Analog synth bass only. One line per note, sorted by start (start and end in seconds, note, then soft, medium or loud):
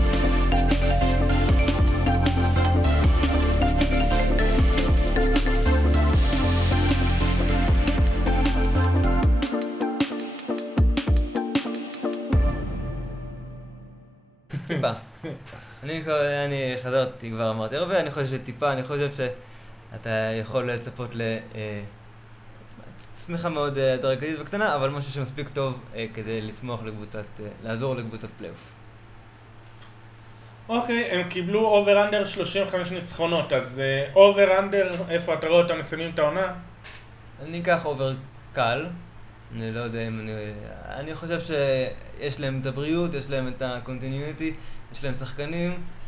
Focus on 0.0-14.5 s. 0.00 0.22 F1 loud
0.23 0.50 F1 loud
0.52 0.99 F1 loud
1.01 1.28 F1 loud
1.29 1.47 F1 loud
1.49 1.76 F1 loud
1.78 2.05 F1 loud
2.07 2.54 F1 loud
2.56 2.82 F1 loud
2.84 3.02 D1 loud
3.04 3.31 D1 loud
3.33 3.60 D1 loud
3.62 4.09 D1 loud
4.11 4.37 D1 loud
4.39 4.57 D1 loud
4.58 4.86 D1 loud
4.88 5.15 D1 loud
5.16 5.63 D1 loud
5.65 5.92 D2 loud
5.94 6.11 D2 loud
6.13 6.41 F1 medium
6.43 6.69 F1 loud
6.71 7.18 F1 loud
7.21 7.47 F1 loud
7.49 7.66 F1 loud
7.68 7.96 F1 loud
7.98 8.24 F1 loud
8.26 8.73 F1 loud
8.75 9.02 F2 loud
9.03 9.19 F1 medium
12.33 12.51 F1 medium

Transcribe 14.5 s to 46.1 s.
טיפה. אני, אני חזרתי, כבר אמרתי הרבה, אני חושב שטיפה, אני חושב שאתה יכול לצפות ל... צמיחה מאוד אה, הדרגתית וקטנה, אבל משהו שמספיק טוב אה, כדי לצמוח לקבוצת, אה, לעזור לקבוצת פלייאוף. אוקיי, הם קיבלו over under 35 ניצחונות, אז over under, איפה אתה רואה אותם מסיימים את העונה? אני אקח over קל, אני לא יודע אם אני... אני חושב שיש להם את הבריאות, יש להם את ה continuity, יש להם שחקנים,